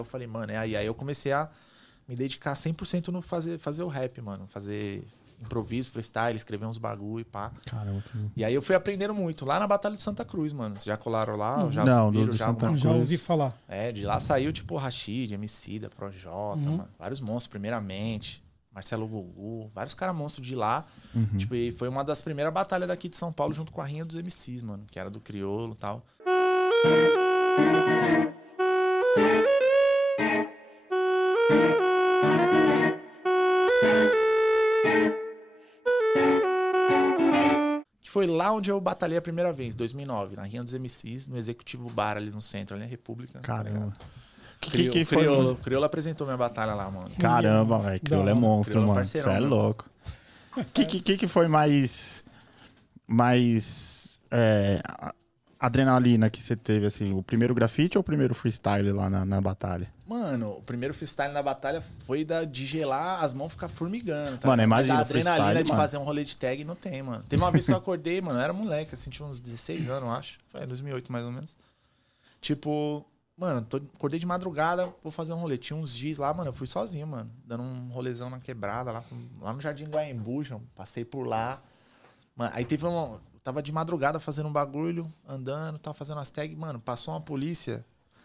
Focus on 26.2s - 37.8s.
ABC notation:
X:1
M:4/4
L:1/16
Q:1/4=103
K:B
V:1 name="Alto saxophone"
F3 A3 F4 F4 z2 | F3 B =A2 c c4 z4 z | F3 A3 F4 F4 z2 | F3 B3 =A8 z2 |
z2 B =A3 F2 F3 E =D3 z |]
V:2 name="Clean electric guitar"
z4 [E,A,D] z4 [E,A,D] z [E,A,D] [E,A,D] z3 | z4 [=A,DG] z6 [A,DG] z4 | z4 [E,A,D] z4 [E,A,D] z [E,A,D] [E,A,D] z3 | z4 [=A,DG] z6 [A,DG] z4 |
z4 [CF=A] z4 [CFA] z [CFA] [CFA] z3 |]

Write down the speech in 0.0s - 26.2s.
Aí eu falei, mano, é aí. Aí eu comecei a me dedicar 100% no fazer, fazer o rap, mano. Fazer improviso, freestyle, escrever uns bagulho e pá. Caramba. que- E aí eu fui aprendendo muito. Lá na Batalha de Santa Cruz, mano. Vocês já colaram lá? Já Não, viram do- já Santa alguma Já Cruz. ouvi falar. É, de lá saiu tipo Rashid, Emicida, Projota, mano. Vários monstros, primeiramente. Marcelo Gugu, vários caras monstros de lá. Tipo, e foi uma das primeiras batalhas daqui de São Paulo junto com a Rinha dos MCs, mano. Que era do Criolo e tal.